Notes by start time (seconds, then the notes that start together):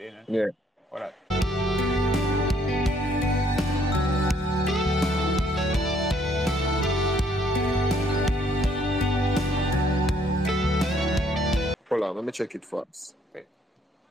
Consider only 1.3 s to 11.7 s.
Already playing: F#3 A3 E4 A4 F#5 A5 F#6
1.42 G1 G4 B4 G5, kick, ride
1.78 B3, ride
1.95 G1
2.14 D4, snare, ride, tambourine
2.50 G1 A3, kick, ride
2.68 B3
2.86 D4, kick, ride
3.22 G1 B3, ride
3.58 F#1 D4, snare, ride, tambourine
3.92 C#2 F#3 E6, ride
4.30 D2 F#3 A4 E5, kick, ride
4.66 A3 A4, ride
4.85 D2
5.02 E4, snare, ride, tambourine
5.39 D2 A3, kick, ride
5.57 C#5
5.74 E4 D5, kick, ride
6.10 D2 A3 B4, kick, ride
6.47 C#2 E4 A4, snare, ride, tambourine
6.83 F#1 G4, ride
7.19 G1 B4 G5, kick, ride
7.55 B3, ride
7.75 G1
7.91 D4, snare, ride, tambourine
8.09 F#6
8.14 A6
8.28 G1 B3, kick, ride
8.64 D4, kick, ride
9.00 G1 B3, ride
9.36 F#1 D4, snare, ride, tambourine
9.72 C#2 F#3, ride
10.09 D2 F#3 A4 E5, kick, ride
10.45 A3 A4 B6, ride
10.63 D2
10.81 E4 C#5, snare, ride, tambourine
11.17 D2 A3, kick, ride
11.36 D5
11.53 E4 B4, kick, ride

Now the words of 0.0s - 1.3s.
You know? yeah. What that?